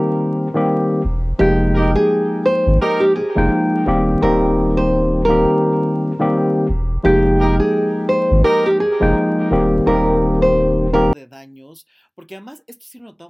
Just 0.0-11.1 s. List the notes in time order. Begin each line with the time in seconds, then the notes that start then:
Already playing: D#3 G3 A#3 C4 G4 A#4
0.54 D#3 G3 A#3 C4 G4
1.05 E1
1.39 F1 F3 G#3 A#3 D#4 G4 G5
1.75 D#4 G4 A#4
1.96 G#4
2.46 C5
2.67 G#1
2.80 D#4 G4 A#4
3.00 G4
3.16 G#4
3.36 F1 F3 G#3 A#3 D#4 G5
3.86 D#1 D#3 G3 A#3 C4 G4
4.22 D#1 D#3 G3 A#3 C4 G4 A#4
4.77 C5
5.25 D#3 G3 A#4
5.29 A#3 C4 G4
6.19 D#3 G3 A#3 C4 G4
6.69 E1
7.03 F1 F3 G#3 A#3 D#4 G4 G5
7.40 D#4 G4 A#4
7.60 G#4
8.09 C5
8.31 G#1
8.44 D#4 G4 A#4
8.66 G4
8.80 G#4
9.00 F1 F3 G#3 A#3 D#4 G5
9.50 D#1 D#3 G3 A#3 C4 G4
9.86 D#1 D#3 G3 A#3 C4 G4 A#4
10.42 C5
10.92 D#3 G3 A#3 C4 G4 A#4